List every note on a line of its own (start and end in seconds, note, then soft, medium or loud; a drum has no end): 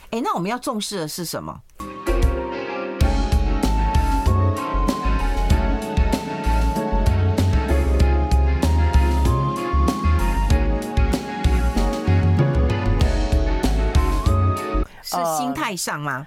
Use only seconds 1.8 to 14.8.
1.80 2.98 G3 medium
1.80 2.06 C4 medium
1.80 2.06 C#4 medium
1.80 2.98 D#4 medium
1.80 2.07 F4 medium
1.80 2.07 G4 medium
1.80 2.08 A#4 medium
1.80 2.39 C#6 loud
1.90 muted clean electric guitar stroke medium
2.06 2.31 F1 medium
2.06 2.92 C4 medium
2.06 2.28 C#4 medium
2.06 2.93 C#4 medium
2.06 2.93 F4 medium
2.06 2.22 G4 medium
2.06 2.93 G4 medium
2.06 2.93 A#4 loud
2.06 2.20 C5 loud
2.06 closed hi-hat medium
2.21 muted clean electric guitar stroke medium
2.21 kick medium
2.21 closed hi-hat medium
2.37 2.67 A#5 medium
2.37 muted clean electric guitar stroke soft
2.52 2.66 C#4 medium
2.52 2.67 G4 medium
2.52 2.68 C5 medium
2.67 2.85 C#4 medium
2.67 2.84 G4 medium
2.67 2.83 C5 medium
2.67 2.98 G#5 medium
2.84 muted clean electric guitar stroke medium
2.99 3.24 F#1 loud
2.99 10.47 D#3 medium
2.99 7.66 F#3 medium
2.99 4.16 G#3 medium
2.99 4.15 A3 medium
2.99 3.21 C#4 medium
2.99 7.66 C#4 medium
2.99 3.15 D#4 loud
2.99 4.15 D#4 medium
2.99 7.66 D#4 medium
2.99 7.65 F#4 medium
2.99 4.15 F#4 medium
2.99 3.14 A4 loud
2.99 4.16 C#5 medium
2.99 kick loud
2.99 crash loud
2.99 muted conga soft
3.03 3.66 G#5 loud
3.15 muted clean electric guitar stroke soft
3.31 3.55 F#1 medium
3.31 muted clean electric guitar stroke soft
3.31 kick loud
3.31 closed hi-hat medium
3.46 3.61 C#4 soft
3.46 3.61 D#4 medium
3.46 3.62 A4 medium
3.62 3.87 G#1 medium
3.62 4.29 A5 medium
3.62 muted clean electric guitar stroke soft
3.62 snare loud
3.62 closed hi-hat loud
3.62 high conga medium
3.77 3.92 C#4 medium
3.77 3.93 D#4 medium
3.77 3.94 A4 medium
3.93 4.18 F#1 loud
3.93 4.15 C#4 medium
3.93 4.09 D#4 loud
3.93 4.07 A4 loud
3.93 kick loud
3.93 open hi-hat medium
4.09 muted clean electric guitar stroke soft
4.09 snare soft
4.25 4.49 F#2 loud
4.25 5.40 A3 medium
4.25 5.40 D#4 medium
4.25 5.40 F#4 medium
4.25 5.40 G#4 medium
4.25 4.32 C5 medium
4.25 4.59 C#6 loud
4.25 kick medium
4.25 closed hi-hat medium
4.25 muted conga soft
4.33 5.44 C#5 medium
4.40 muted clean electric guitar stroke soft
4.56 4.78 C#4 medium
4.56 4.72 D#4 medium
4.56 4.71 A4 loud
4.56 5.22 C6 loud
4.56 closed hi-hat medium
4.72 4.84 F#1 medium
4.72 muted clean electric guitar stroke medium
4.87 muted clean electric guitar stroke soft
4.87 snare loud
4.87 closed hi-hat medium
4.87 high conga medium
5.03 5.16 G#1 medium
5.03 5.17 C#4 medium
5.03 5.18 D#4 medium
5.03 5.19 A4 medium
5.03 high conga medium
5.18 5.31 E1 medium
5.18 5.36 C#4 medium
5.18 5.34 D#4 medium
5.18 5.33 A4 medium
5.18 5.54 G#5 medium
5.18 open hi-hat medium
5.34 5.47 F1 medium
5.34 muted clean electric guitar stroke soft
5.34 snare soft
5.49 5.74 F#1 loud
5.49 6.65 G#3 medium
5.49 6.65 A3 medium
5.49 5.72 C#4 medium
5.49 6.65 D#4 medium
5.49 5.65 D#4 medium
5.49 6.65 F#4 medium
5.49 5.64 A4 loud
5.49 6.66 C#5 medium
5.49 7.70 A5 loud
5.49 kick loud
5.49 closed hi-hat medium
5.49 muted conga soft
5.65 muted clean electric guitar stroke medium
5.81 muted clean electric guitar stroke soft
5.81 closed hi-hat medium
5.97 6.09 F#1 medium
5.97 6.12 C#4 soft
5.97 6.12 D#4 medium
5.97 6.13 A4 medium
5.97 kick medium
6.13 muted clean electric guitar stroke soft
6.13 snare loud
6.13 closed hi-hat loud
6.13 high conga medium
6.28 6.42 C#4 soft
6.28 6.43 D#4 medium
6.28 6.43 A4 medium
6.43 6.68 A1 loud
6.43 6.65 C#4 medium
6.43 6.59 D#4 medium
6.43 6.57 A4 medium
6.43 open hi-hat medium
6.59 muted clean electric guitar stroke medium
6.59 snare soft
6.75 7.69 G#3 medium
6.75 7.69 A3 medium
6.75 7.67 D#4 medium
6.75 7.69 F#4 medium
6.75 7.68 C#5 medium
6.75 closed hi-hat medium
6.75 muted conga medium
6.90 7.03 F#1 medium
6.90 muted clean electric guitar stroke soft
7.06 7.30 F#2 loud
7.06 7.28 C#4 medium
7.06 7.21 D#4 loud
7.06 7.20 A4 medium
7.06 kick medium
7.06 closed hi-hat medium
7.21 muted clean electric guitar stroke medium
7.37 7.50 F#2 loud
7.37 muted clean electric guitar stroke soft
7.37 snare loud
7.37 closed hi-hat medium
7.37 high conga medium
7.53 7.68 C#4 medium
7.53 7.69 D#4 medium
7.53 7.70 A4 medium
7.53 kick medium
7.53 high conga medium
7.67 7.81 C#2 loud
7.67 8.84 C3 medium
7.67 10.47 F3 medium
7.67 12.96 G#3 medium
7.67 7.86 C4 medium
7.67 8.84 D#4 medium
7.67 10.47 F4 medium
7.67 8.84 F4 medium
7.67 7.84 F4 medium
7.67 8.84 G#4 medium
7.67 7.83 G#4 medium
7.67 8.84 C#5 loud
7.67 open hi-hat medium
7.84 7.97 C2 medium
7.84 muted clean electric guitar stroke medium
7.99 8.24 C#2 medium
7.99 8.22 C4 medium
7.99 8.15 F4 medium
7.99 8.14 G#4 loud
7.99 8.65 G#5 medium
7.99 kick loud
7.99 closed hi-hat medium
7.99 muted conga soft
8.15 muted clean electric guitar stroke medium
8.31 8.55 C#2 loud
8.31 muted clean electric guitar stroke soft
8.31 kick medium
8.31 closed hi-hat medium
8.47 8.62 C4 medium
8.47 8.63 F4 medium
8.47 8.64 G#4 medium
8.62 8.87 D#2 medium
8.62 9.27 A#5 medium
8.62 muted clean electric guitar stroke soft
8.62 snare loud
8.62 closed hi-hat loud
8.62 high conga medium
8.78 8.93 C4 medium
8.78 8.94 F4 medium
8.78 8.95 G#4 medium
8.93 9.27 C#2 loud
8.93 9.16 C4 medium
8.93 9.10 F4 medium
8.93 9.09 G#4 medium
8.93 kick loud
8.93 open hi-hat medium
9.10 muted clean electric guitar stroke medium
9.10 snare soft
9.25 9.49 C#3 loud
9.25 10.40 C#4 medium
9.25 10.40 D#4 medium
9.25 10.40 F4 medium
9.25 10.40 G#4 medium
9.25 10.40 C#5 medium
9.25 9.58 C6 loud
9.25 muted clean electric guitar stroke soft
9.25 kick medium
9.25 closed hi-hat medium
9.25 muted conga soft
9.41 muted clean electric guitar stroke medium
9.56 9.78 C4 medium
9.56 9.72 F4 medium
9.56 9.71 G#4 medium
9.56 10.21 C#6 loud
9.56 closed hi-hat medium
9.72 9.84 C#2 medium
9.72 muted clean electric guitar stroke soft
9.87 muted clean electric guitar stroke soft
9.87 snare loud
9.87 closed hi-hat medium
9.87 high conga medium
10.03 10.16 D#2 medium
10.03 10.18 C4 medium
10.03 10.19 F4 medium
10.03 10.20 G#4 medium
10.03 high conga medium
10.19 10.31 F#1 medium
10.19 10.36 C4 medium
10.19 10.34 F4 medium
10.19 10.33 G#4 medium
10.19 10.53 A#5 loud
10.19 open hi-hat medium
10.34 10.47 G1 loud
10.34 muted clean electric guitar stroke soft
10.49 10.74 G#1 medium
10.49 12.36 D#3 medium
10.49 12.36 F#3 medium
10.49 11.65 A#3 medium
10.49 10.72 C#4 medium
10.49 11.65 D#4 medium
10.49 12.36 F#4 medium
10.49 11.65 F#4 medium
10.49 10.66 F#4 medium
10.49 11.65 G#4 medium
10.49 10.64 G#4 medium
10.49 12.98 C#5 medium
10.49 11.65 C#5 medium
10.49 12.70 G#5 medium
10.49 kick loud
10.49 closed hi-hat medium
10.49 muted conga medium
10.66 muted clean electric guitar stroke soft
10.81 muted clean electric guitar stroke soft
10.81 closed hi-hat medium
10.97 11.09 G#1 loud
10.97 11.11 C#4 medium
10.97 11.12 F#4 medium
10.97 11.13 G#4 medium
10.97 kick medium
11.12 muted clean electric guitar stroke soft
11.12 snare loud
11.12 closed hi-hat medium
11.12 high conga medium
11.28 11.42 C#4 soft
11.28 11.44 F#4 medium
11.28 11.44 G#4 medium
11.44 11.68 A#1 medium
11.44 11.66 C#4 medium
11.44 11.59 F#4 medium
11.44 11.58 G#4 loud
11.44 kick loud
11.44 open hi-hat medium
11.59 muted clean electric guitar stroke medium
11.75 11.87 F#1 loud
11.75 12.38 A#3 medium
11.75 12.38 D#4 medium
11.75 12.38 F#4 medium
11.75 12.37 G#4 medium
11.75 12.38 C#5 medium
11.75 snare medium
11.75 muted conga medium
11.90 muted clean electric guitar stroke soft
11.90 snare soft
12.05 12.19 F#2 loud
12.05 12.28 C#4 medium
12.05 12.22 F#4 medium
12.05 12.20 G#4 medium
12.05 high tom medium
12.22 12.34 F#2 medium
12.22 muted clean electric guitar stroke soft
12.22 high tom medium
12.37 12.50 C#3 loud
12.37 13.00 D3 medium
12.37 13.00 B3 medium
12.37 12.95 B3 loud
12.37 12.96 D4 medium
12.37 13.00 F4 medium
12.37 12.96 F4 medium
12.37 12.96 G#4 medium
12.37 12.96 C#5 loud
12.37 mid tom medium
12.37 high conga medium
12.53 12.66 C#2 medium
12.53 muted clean electric guitar stroke medium
12.53 mid tom medium
12.53 high conga medium
12.68 12.90 D4 medium
12.68 12.84 F4 medium
12.68 12.83 B4 medium
12.68 floor tom loud
12.84 12.97 F1 loud
12.84 muted clean electric guitar stroke soft
12.84 floor tom medium
13.00 13.24 F#1 loud
13.00 14.84 D#3 medium
13.00 14.84 F#3 medium
13.00 14.84 A3 medium
13.00 14.15 A3 medium
13.00 14.84 C#4 medium
13.00 13.22 D#4 medium
13.00 14.15 D#4 medium
13.00 14.84 F#4 medium
13.00 13.16 F#4 medium
13.00 14.16 F#4 medium
13.00 14.16 G#4 medium
13.00 13.15 A4 medium
13.00 14.16 C#5 medium
13.00 kick loud
13.00 crash medium
13.00 muted conga soft
13.16 muted clean electric guitar stroke soft
13.31 13.55 F#1 medium
13.31 muted clean electric guitar stroke soft
13.31 kick medium
13.31 closed hi-hat medium
13.31 muted conga soft
13.46 13.61 D#4 medium
13.46 13.62 F#4 medium
13.46 13.63 A4 medium
13.62 13.87 G#1 medium
13.62 muted clean electric guitar stroke soft
13.62 snare loud
13.62 closed hi-hat loud
13.62 high conga medium
13.78 13.92 D#4 soft
13.78 13.93 F#4 medium
13.78 13.94 A4 medium
13.93 14.18 F#1 medium
13.93 14.15 D#4 medium
13.93 14.10 F#4 medium
13.93 14.08 A4 loud
13.93 14.29 C6 medium
13.93 kick loud
13.93 open hi-hat medium
14.10 muted clean electric guitar stroke medium
14.10 snare soft
14.25 14.49 F#2 medium
14.25 14.84 A3 medium
14.25 14.84 D#4 medium
14.25 14.84 F#4 medium
14.25 14.84 G#4 medium
14.25 14.84 C#5 medium
14.25 14.84 D#6 medium
14.25 kick medium
14.25 closed hi-hat medium
14.25 muted conga soft
14.41 muted clean electric guitar stroke soft
14.56 14.78 D#4 medium
14.56 14.73 F#4 medium
14.56 14.71 A4 loud
14.56 closed hi-hat medium
14.73 14.84 F#1 medium
14.73 muted clean electric guitar stroke soft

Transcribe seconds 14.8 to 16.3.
是心态上吗？